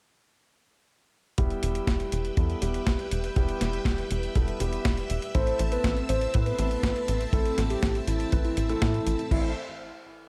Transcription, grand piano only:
1.38 2.34 G3 medium
1.38 2.34 B3 medium
1.38 2.34 E4 medium
1.38 2.34 G4 loud
2.37 2.59 G3 medium
2.37 2.59 B3 medium
2.37 2.59 E4 medium
2.37 2.59 A4 medium
2.62 3.33 G3 medium
2.62 3.33 B3 medium
2.62 3.33 E4 medium
2.62 3.33 G4 medium
3.36 4.33 G3 medium
3.36 4.33 B3 medium
3.36 4.33 E4 medium
3.36 4.33 G4 medium
4.35 4.57 G3 medium
4.35 4.57 B3 medium
4.35 4.57 E4 medium
4.35 4.57 A4 medium
4.60 5.32 G3 medium
4.60 5.32 B3 medium
4.60 5.32 E4 medium
4.60 5.32 G4 medium
5.35 6.31 A3 medium
5.35 6.31 C4 medium
5.35 6.31 E4 medium
5.35 6.31 A4 loud
6.34 6.56 A3 medium
6.34 6.56 C4 medium
6.34 6.56 E4 medium
6.34 6.56 B4 medium
6.59 7.30 A3 medium
6.59 7.30 C4 medium
6.59 7.30 E4 medium
6.59 7.30 A4 medium
7.33 8.29 A3 medium
7.33 8.29 C4 medium
7.33 8.29 E4 medium
7.33 8.29 A4 loud
8.32 8.54 A3 medium
8.32 8.54 C4 medium
8.32 8.54 E4 medium
8.32 8.54 B4 medium
8.69 9.28 A3 loud
8.69 9.28 C4 medium
8.69 9.28 E4 medium
8.69 9.28 A4 loud
9.31 9.50 A3 medium
9.31 9.50 C4 medium
9.31 9.50 E4 medium
9.31 9.50 A4 medium

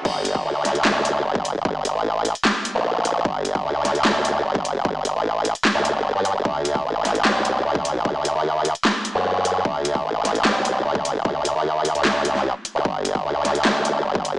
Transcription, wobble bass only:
0.05 0.43 G1 medium
0.45 0.63 D2 loud
0.65 0.83 D2 medium
0.85 1.23 D2 medium
1.25 1.63 G1 medium
1.65 1.94 G1 medium
1.95 2.34 A1 loud
2.75 3.23 A#1 loud
3.25 3.63 G1 loud
3.65 3.83 D2 loud
3.85 4.03 D2 loud
4.05 4.43 D2 loud
4.45 4.83 G1 loud
4.85 5.13 G1 loud
5.15 5.54 A1 loud
5.75 5.94 D2 loud
5.95 6.14 G1 loud
6.15 6.34 G2 loud
6.35 6.43 G1 medium
6.45 6.83 D2 medium
6.85 7.03 A1 loud
7.05 7.24 A1 loud
7.25 7.63 C2 loud
7.65 8.03 D2 loud
8.05 8.34 D2 loud
8.35 8.74 D#2 loud
9.15 9.63 F#2 loud
9.65 10.03 D2 loud
10.05 10.23 A1 loud
10.25 10.43 A1 loud
10.45 10.83 C2 medium
10.85 11.23 D2 loud
11.25 11.54 D2 loud
11.55 11.94 D#2 loud
11.95 12.36 D2 loud
12.36 12.54 C#2 loud
12.75 12.83 D2 medium
12.85 13.23 G1 loud
13.25 13.43 D2 medium
13.45 13.63 D2 loud
13.65 14.03 D2 medium
14.05 14.38 G1 loud

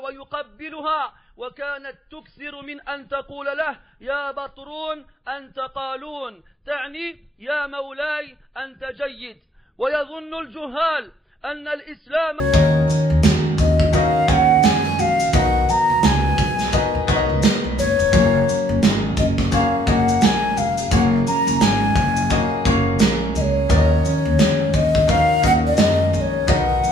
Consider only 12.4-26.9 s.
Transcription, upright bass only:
12.53 12.82 D#2 loud
13.10 13.21 D#2 loud
13.24 13.53 F2 loud
13.58 14.04 D#2 medium
14.29 14.57 D#2 medium
14.64 15.00 F#2 loud
14.99 15.27 A#1 loud
15.34 15.62 B1 loud
15.90 16.01 B1 loud
16.04 16.32 C#2 loud
16.38 16.67 B1 loud
16.95 17.06 B2 medium
17.08 17.25 B1 medium
17.29 17.41 C#2 medium
17.64 17.75 B1 medium
17.78 17.95 F#1 medium
17.99 18.10 F1 medium
18.13 18.41 F#1 loud
18.69 18.80 F#1 loud
18.83 19.11 G#1 loud
19.17 19.63 F#1 medium
19.87 20.16 F#1 loud
20.22 20.50 A#1 loud
20.57 20.85 F1 medium
20.91 21.20 F#1 loud
21.47 21.58 F#1 loud
21.60 21.89 G#1 loud
21.96 22.41 F#1 medium
22.65 23.00 F#1 loud
23.00 23.29 A#1 loud
23.35 23.64 C#2 medium
23.70 23.98 D#2 loud
24.25 24.37 D#2 loud
24.40 24.68 F2 loud
24.74 25.20 D#2 medium
25.44 25.72 D#2 medium
25.78 26.15 F#2 loud
26.13 26.42 A#1 medium
26.48 26.77 B1 loud

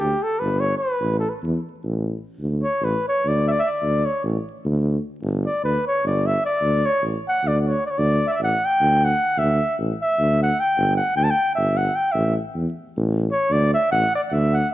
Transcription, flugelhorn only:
0.00 0.25 G4 medium
0.23 0.41 A4 medium
0.39 0.62 B4 medium
0.60 0.77 C#5 loud
0.77 1.18 B4 medium
1.20 1.31 A4 medium
1.29 1.32 B4 medium
2.63 2.86 C#5 medium
2.84 3.07 B4 medium
3.08 3.30 C#5 medium
3.28 3.47 D5 medium
3.47 3.61 D5 medium
3.47 3.50 E5 medium
3.59 3.68 E5 loud
3.66 4.07 D5 medium
4.05 4.24 C#5 medium
5.46 5.62 D5 medium
5.64 5.85 B4 medium
5.87 6.04 C#5 medium
6.07 6.28 D5 medium
6.26 6.44 E5 medium
6.45 6.87 D5 medium
6.85 7.03 C#5 medium
7.28 7.49 F#5 loud
7.47 7.61 D5 medium
7.61 7.69 D5 soft
7.67 7.83 C#5 medium
7.86 7.92 D5 medium
7.91 8.00 C#5 medium
7.98 8.29 D5 medium
8.27 8.35 D5 medium
8.27 8.31 E5 medium
8.33 8.42 E5 medium
8.43 8.67 F#5 loud
8.65 9.06 G5 medium
9.05 9.40 F#5 loud
9.39 9.79 E5 medium
10.02 10.38 E5 medium
10.43 10.61 F#5 medium
10.60 10.96 G5 medium
10.96 11.14 F#5 medium
11.16 11.25 G5 medium
11.24 11.32 A5 medium
11.30 11.54 G5 medium
11.55 11.79 E5 medium
11.77 11.97 F#5 medium
11.96 12.13 G5 medium
12.12 12.35 E5 medium
13.32 13.54 C#5 medium
13.52 13.73 D5 medium
13.74 13.90 E5 loud
13.92 14.12 F#5 loud
14.15 14.21 D5 medium
14.29 14.55 E5 medium
14.29 14.33 F#5 medium
14.54 14.71 F#5 medium

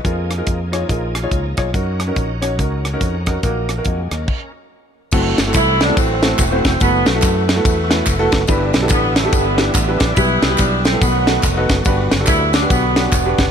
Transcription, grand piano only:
0.00 0.29 B4 soft
0.00 0.29 D#5 medium
0.04 0.29 D#4 medium
0.04 0.29 F4 medium
0.04 0.29 G#4 medium
0.04 0.29 A#4 medium
0.38 0.58 D#4 medium
0.38 0.58 F4 medium
0.38 0.58 G#4 medium
0.38 0.58 A#4 medium
0.72 0.83 D#4 medium
0.72 0.83 F4 medium
0.72 0.83 G#4 medium
0.72 0.83 C#5 medium
0.89 1.13 D#4 medium
0.89 1.13 F4 medium
0.89 1.14 G#4 medium
0.89 1.14 A#4 medium
1.23 1.43 D#4 medium
1.23 1.43 F4 medium
1.23 1.43 G#4 medium
1.23 1.43 C#5 medium
1.57 1.68 D#4 medium
1.57 1.68 F4 medium
1.57 1.68 G#4 medium
1.57 1.68 C#5 medium
1.73 1.98 C#4 medium
1.73 1.98 D#4 medium
1.73 1.98 F#4 medium
1.73 1.98 A#4 medium
2.07 2.27 C#4 medium
2.07 2.28 D#4 medium
2.07 2.28 F#4 medium
2.07 2.28 A#4 medium
2.41 2.52 C#4 medium
2.41 2.52 D#4 medium
2.41 2.52 F#4 medium
2.41 2.52 C#5 medium
2.59 2.83 C#4 medium
2.59 2.83 D#4 medium
2.59 2.84 F#4 medium
2.59 2.83 A#4 medium
2.93 3.13 C#4 medium
2.93 3.13 D#4 medium
2.93 3.13 F#4 medium
2.93 3.13 A#4 medium
3.26 3.37 C#4 medium
3.26 3.37 D#4 medium
3.26 3.37 F#4 medium
3.26 3.38 A#4 medium
3.43 4.08 A#2 medium
3.43 3.68 A#3 medium
3.43 3.68 D#4 medium
3.43 3.68 F#4 medium
3.43 3.68 A#4 medium
3.78 3.97 A#3 medium
3.78 3.97 D#4 medium
3.78 3.97 F#4 medium
3.78 3.98 A#4 medium
3.87 4.11 D#5 soft
3.87 4.11 F#5 medium
4.12 4.52 D#5 medium
5.12 5.37 A3 loud
5.12 5.37 C4 medium
5.12 5.37 E4 medium
5.12 5.37 F#4 medium
5.12 5.37 A4 medium
5.46 5.74 A3 medium
5.46 5.74 C4 medium
5.46 5.74 E4 medium
5.46 5.74 F#4 medium
5.46 5.75 A4 medium
5.88 6.08 A3 medium
5.88 6.08 C4 medium
5.88 6.08 E4 medium
5.88 6.08 F#4 medium
5.88 6.08 A4 medium
6.22 6.38 A3 medium
6.22 6.38 C4 medium
6.22 6.38 E4 medium
6.22 6.38 F#4 medium
6.22 6.38 A4 medium
6.51 6.71 A3 medium
6.51 6.72 C4 medium
6.51 6.72 E4 medium
6.51 6.72 F#4 medium
6.51 6.72 C5 medium
6.80 7.05 A3 medium
6.80 7.05 B3 medium
6.80 7.05 E4 medium
6.80 7.05 F#4 medium
6.80 7.05 A4 medium
7.15 7.42 A3 medium
7.15 7.42 B3 medium
7.15 7.42 E4 medium
7.15 7.43 F#4 medium
7.15 7.43 A4 medium
7.56 7.76 A3 medium
7.56 7.76 B3 medium
7.56 7.76 E4 medium
7.56 7.76 F#4 medium
7.56 7.76 A4 medium
7.89 8.05 A3 medium
7.89 8.06 B3 medium
7.89 8.06 E4 medium
7.89 8.06 F#4 medium
7.89 8.06 B4 medium
8.19 8.39 A3 medium
8.19 8.39 B3 medium
8.19 8.39 E4 medium
8.19 8.40 F#4 medium
8.19 8.40 A4 loud
8.48 9.12 G2 medium
8.48 8.73 B3 medium
8.48 8.73 D4 medium
8.48 8.73 E4 medium
8.48 8.73 G4 medium
8.48 8.73 B4 loud
8.81 9.10 B3 medium
8.81 9.10 D4 medium
8.81 9.10 E4 medium
8.81 9.10 G4 medium
8.81 9.10 A4 medium
9.25 9.44 B3 medium
9.25 9.44 D4 medium
9.25 9.45 E4 medium
9.25 9.44 G4 medium
9.25 9.45 A4 medium
9.57 9.74 B3 medium
9.57 9.74 D4 medium
9.57 9.74 E4 medium
9.57 9.74 G4 medium
9.57 9.74 B4 medium
9.88 10.08 B3 medium
9.88 10.08 D4 medium
9.88 10.08 E4 medium
9.88 10.08 G4 medium
9.88 10.08 B4 medium
10.17 10.81 B2 medium
10.17 10.42 G3 medium
10.17 10.41 B3 medium
10.17 10.42 E4 medium
10.17 10.42 G4 medium
10.17 10.42 B4 medium
10.50 10.78 G3 medium
10.50 10.78 B3 medium
10.50 10.78 E4 medium
10.50 10.78 G4 medium
10.50 10.79 B4 medium
10.92 11.01 G3 medium
10.92 11.01 B3 medium
10.92 11.01 E4 medium
10.92 11.01 G4 medium
10.92 11.01 A4 medium
11.01 11.65 B2 medium
11.27 11.42 B3 medium
11.27 11.43 D#4 medium
11.27 11.43 F#4 medium
11.27 11.43 A4 medium
11.27 11.43 B4 medium
11.57 11.77 B3 medium
11.57 11.77 D#4 medium
11.57 11.77 F#4 medium
11.57 11.77 A4 medium
11.57 11.77 B4 loud
11.86 12.50 G2 medium
11.86 12.10 B3 loud
11.86 12.10 D4 medium
11.86 12.10 F#4 medium
11.86 12.11 G4 medium
11.86 12.11 B4 loud
12.20 12.48 B3 medium
12.20 12.48 D4 medium
12.20 12.48 F#4 medium
12.20 12.48 G4 medium
12.20 12.48 A4 medium
12.62 12.82 B3 medium
12.62 12.82 D4 medium
12.62 12.82 F#4 medium
12.62 12.82 G4 medium
12.62 12.82 B4 medium
12.97 13.12 B3 medium
12.97 13.12 D4 medium
12.97 13.12 F#4 medium
12.97 13.12 G4 medium
12.97 13.12 B4 medium
13.26 13.46 B3 medium
13.26 13.46 D4 medium
13.26 13.46 F#4 medium
13.26 13.46 G4 medium
13.26 13.46 B4 medium

